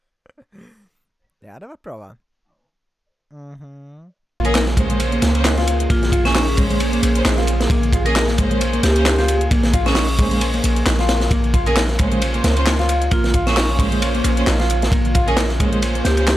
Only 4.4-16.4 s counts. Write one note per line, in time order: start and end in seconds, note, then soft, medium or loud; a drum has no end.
4.40 5.19 A#1 loud
4.40 16.37 C#3 medium
4.40 16.37 A#3 medium
4.40 11.30 G#4 loud
4.45 4.52 A#3 loud
4.45 4.52 C#4 medium
4.45 4.52 G#4 loud
4.45 4.58 A#4 medium
4.45 closed hi-hat soft
4.45 ride soft
4.55 4.65 D#4 medium
4.55 snare loud
4.55 clap loud
4.55 closed hi-hat soft
4.55 ride loud
4.67 snare soft
4.67 closed hi-hat soft
4.77 4.89 G#3 medium
4.77 5.32 A#3 medium
4.77 5.32 C#4 medium
4.77 5.32 C5 medium
4.77 kick loud
4.77 closed hi-hat medium
4.77 ride medium
4.90 4.98 G#3 loud
4.90 closed hi-hat soft
5.00 closed hi-hat soft
5.00 ride medium
5.12 5.44 A#3 medium
5.12 closed hi-hat soft
5.22 5.87 C#2 medium
5.22 snare medium
5.22 closed hi-hat medium
5.22 ride medium
5.35 5.42 A#3 loud
5.35 5.42 C#4 medium
5.35 5.42 C5 loud
5.35 closed hi-hat soft
5.35 ride soft
5.45 5.55 D#4 medium
5.45 snare loud
5.45 clap loud
5.45 closed hi-hat soft
5.45 ride loud
5.58 5.89 F4 loud
5.58 snare soft
5.58 closed hi-hat soft
5.67 closed hi-hat medium
5.67 ride medium
5.80 closed hi-hat soft
5.90 7.00 A#1 loud
5.90 6.12 A#3 medium
5.90 6.23 F4 medium
5.90 kick loud
5.90 closed hi-hat soft
5.90 ride loud
6.03 snare soft
6.03 closed hi-hat soft
6.12 6.25 F4 loud
6.12 kick medium
6.12 closed hi-hat medium
6.12 ride medium
6.25 6.32 A#3 loud
6.25 6.58 C#4 medium
6.25 6.32 C#4 medium
6.25 6.32 G#4 loud
6.25 snare soft
6.25 closed hi-hat soft
6.35 6.46 D#4 medium
6.35 snare loud
6.35 clap loud
6.35 closed hi-hat soft
6.35 open hi-hat medium
6.48 closed hi-hat soft
6.57 6.69 G#3 medium
6.57 7.13 A#3 medium
6.57 7.13 C#4 medium
6.57 7.13 C5 medium
6.57 kick medium
6.57 closed hi-hat medium
6.57 ride medium
6.70 6.79 G#3 loud
6.70 closed hi-hat soft
6.80 closed hi-hat soft
6.80 ride medium
6.93 7.24 A#3 medium
6.93 closed hi-hat soft
7.03 7.22 A#1 medium
7.03 closed hi-hat medium
7.03 ride medium
7.15 7.22 A#3 loud
7.15 7.22 C#4 medium
7.15 7.22 C5 loud
7.15 closed hi-hat soft
7.25 7.67 A#1 loud
7.25 7.36 D#4 medium
7.25 snare loud
7.25 clap loud
7.25 closed hi-hat soft
7.25 ride medium
7.38 7.70 F4 loud
7.38 snare soft
7.38 closed hi-hat soft
7.47 closed hi-hat medium
7.47 ride medium
7.60 snare medium
7.60 closed hi-hat soft
7.70 8.80 A#1 loud
7.70 7.92 A#3 medium
7.70 kick loud
7.70 closed hi-hat soft
7.70 ride medium
7.83 closed hi-hat soft
7.93 8.05 F4 loud
7.93 kick loud
7.93 closed hi-hat medium
7.93 ride medium
8.06 8.13 A#3 loud
8.06 8.13 C#4 medium
8.06 8.13 G#4 loud
8.06 8.18 A#4 medium
8.06 closed hi-hat soft
8.06 ride soft
8.16 8.26 D#4 medium
8.16 snare loud
8.16 clap loud
8.16 closed hi-hat soft
8.16 ride medium
8.28 snare soft
8.28 closed hi-hat soft
8.38 8.50 G#3 medium
8.38 8.93 A#3 medium
8.38 8.93 C#4 medium
8.38 8.93 C5 loud
8.38 kick medium
8.38 closed hi-hat medium
8.38 ride medium
8.51 8.59 G#3 loud
8.51 closed hi-hat soft
8.61 closed hi-hat soft
8.61 ride loud
8.73 9.05 A#3 medium
8.73 closed hi-hat soft
8.83 9.48 C#2 medium
8.83 8.91 G4 medium
8.83 snare medium
8.83 closed hi-hat medium
8.83 ride medium
8.96 9.03 A#3 loud
8.96 9.03 C#4 medium
8.96 9.02 G4 medium
8.96 9.03 C5 loud
8.96 closed hi-hat soft
8.96 ride soft
9.05 9.16 D#4 medium
9.05 snare loud
9.05 clap loud
9.05 closed hi-hat soft
9.05 ride medium
9.18 9.50 F4 loud
9.18 9.31 G4 medium
9.18 snare soft
9.18 closed hi-hat soft
9.28 closed hi-hat medium
9.28 ride medium
9.41 closed hi-hat soft
9.51 10.61 A#1 loud
9.51 9.73 A#3 medium
9.51 kick loud
9.51 closed hi-hat soft
9.51 ride loud
9.63 snare soft
9.63 closed hi-hat soft
9.74 9.85 F4 loud
9.74 kick medium
9.74 closed hi-hat medium
9.74 ride medium
9.86 9.93 A#3 loud
9.86 9.93 C#4 medium
9.86 10.49 C#4 medium
9.86 9.93 G#4 loud
9.86 snare soft
9.86 closed hi-hat soft
9.95 10.06 D#4 medium
9.95 snare loud
9.95 clap loud
9.95 closed hi-hat soft
9.95 open hi-hat medium
10.09 closed hi-hat soft
10.19 10.30 G#3 medium
10.19 10.74 A#3 medium
10.19 10.74 C#4 medium
10.19 10.74 C5 medium
10.19 kick loud
10.19 closed hi-hat medium
10.19 ride medium
10.31 10.39 G#3 loud
10.31 closed hi-hat soft
10.41 closed hi-hat soft
10.41 ride loud
10.54 10.85 A#3 medium
10.54 closed hi-hat soft
10.64 10.83 A#1 medium
10.64 closed hi-hat medium
10.64 ride medium
10.76 closed hi-hat soft
10.86 11.28 A#1 loud
10.86 10.97 D#4 medium
10.86 snare loud
10.86 clap loud
10.86 closed hi-hat soft
10.86 ride loud
10.99 11.31 F4 loud
10.99 snare soft
10.99 closed hi-hat soft
11.09 snare loud
11.09 closed hi-hat medium
11.09 ride medium
11.20 snare medium
11.20 closed hi-hat soft
11.31 12.41 A#1 loud
11.31 11.53 A#3 medium
11.31 16.37 F4 loud
11.31 kick loud
11.31 closed hi-hat soft
11.31 ride loud
11.44 closed hi-hat soft
11.54 11.66 F4 loud
11.54 kick loud
11.54 closed hi-hat medium
11.54 ride medium
11.66 11.74 A#3 loud
11.66 11.74 C#4 medium
11.66 11.74 G#4 loud
11.66 11.79 A#4 medium
11.66 closed hi-hat soft
11.66 ride soft
11.76 11.87 D#4 medium
11.76 snare loud
11.76 clap loud
11.76 closed hi-hat soft
11.76 ride medium
11.89 snare soft
11.89 closed hi-hat soft
11.99 12.11 G#3 medium
11.99 12.54 A#3 medium
11.99 12.54 C#4 medium
11.99 12.54 C5 medium
11.99 kick loud
11.99 closed hi-hat medium
11.99 ride medium
12.12 12.20 G#3 loud
12.12 closed hi-hat soft
12.22 closed hi-hat soft
12.22 ride medium
12.34 12.66 A#3 medium
12.34 closed hi-hat soft
12.44 13.09 C#2 medium
12.44 snare medium
12.44 closed hi-hat medium
12.44 ride medium
12.57 12.64 A#3 loud
12.57 12.64 C#4 medium
12.57 12.64 C5 loud
12.57 closed hi-hat soft
12.57 ride soft
12.67 12.77 D#4 medium
12.67 snare loud
12.67 clap loud
12.67 closed hi-hat soft
12.67 ride loud
12.79 13.11 F4 loud
12.79 snare soft
12.79 closed hi-hat soft
12.89 closed hi-hat medium
12.89 ride medium
13.02 closed hi-hat soft
13.11 14.21 A#1 loud
13.11 13.33 A#3 medium
13.11 13.44 F4 medium
13.11 kick loud
13.11 closed hi-hat soft
13.11 ride medium
13.24 snare soft
13.24 closed hi-hat soft
13.34 13.46 F4 loud
13.34 kick medium
13.34 closed hi-hat medium
13.34 ride medium
13.47 13.54 A#3 loud
13.47 13.79 C#4 medium
13.47 13.54 C#4 medium
13.47 13.54 G#4 loud
13.47 snare soft
13.47 closed hi-hat soft
13.57 13.67 D#4 medium
13.57 snare loud
13.57 clap loud
13.57 closed hi-hat soft
13.57 open hi-hat medium
13.69 closed hi-hat soft
13.79 13.91 G#3 medium
13.79 14.35 A#3 medium
13.79 14.35 C#4 medium
13.79 14.35 C5 loud
13.79 kick medium
13.79 closed hi-hat medium
13.79 ride medium
13.92 14.00 G#3 loud
13.92 closed hi-hat soft
14.02 closed hi-hat soft
14.02 ride medium
14.15 14.46 A#3 medium
14.15 closed hi-hat soft
14.24 14.43 A#1 medium
14.24 closed hi-hat medium
14.24 ride medium
14.37 14.44 A#3 loud
14.37 14.44 C#4 medium
14.37 14.44 C5 loud
14.37 closed hi-hat soft
14.47 14.89 A#1 loud
14.47 14.58 D#4 medium
14.47 snare loud
14.47 clap loud
14.47 closed hi-hat soft
14.47 ride medium
14.60 14.91 F4 loud
14.60 snare soft
14.60 closed hi-hat soft
14.70 closed hi-hat medium
14.70 ride medium
14.82 snare medium
14.82 closed hi-hat soft
14.92 16.02 A#1 loud
14.92 15.14 A#3 medium
14.92 kick loud
14.92 closed hi-hat soft
14.92 ride loud
15.05 closed hi-hat soft
15.15 15.27 F4 loud
15.15 kick loud
15.15 closed hi-hat medium
15.15 ride medium
15.27 15.34 A#3 loud
15.27 15.34 C#4 medium
15.27 15.34 G#4 loud
15.27 15.40 A#4 medium
15.27 closed hi-hat soft
15.27 ride soft
15.37 15.48 D#4 medium
15.37 snare loud
15.37 clap loud
15.37 closed hi-hat soft
15.37 ride medium
15.49 snare soft
15.49 closed hi-hat soft
15.60 15.71 G#3 medium
15.60 16.15 A#3 medium
15.60 16.15 C#4 medium
15.60 16.15 C5 loud
15.60 kick medium
15.60 closed hi-hat medium
15.60 ride medium
15.72 15.81 G#3 loud
15.72 closed hi-hat soft
15.82 closed hi-hat soft
15.82 ride medium
15.95 16.27 A#3 medium
15.95 closed hi-hat soft
16.05 16.37 C#2 medium
16.05 16.13 G4 medium
16.05 snare medium
16.05 closed hi-hat medium
16.05 ride medium
16.17 16.25 A#3 medium
16.17 16.25 C#4 medium
16.17 16.24 G4 medium
16.17 16.25 C5 loud
16.17 closed hi-hat soft
16.17 ride soft
16.27 16.37 D#4 medium
16.27 snare loud
16.27 clap loud
16.27 closed hi-hat soft
16.27 ride medium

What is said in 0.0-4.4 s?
det hade varit bra va? Mhm.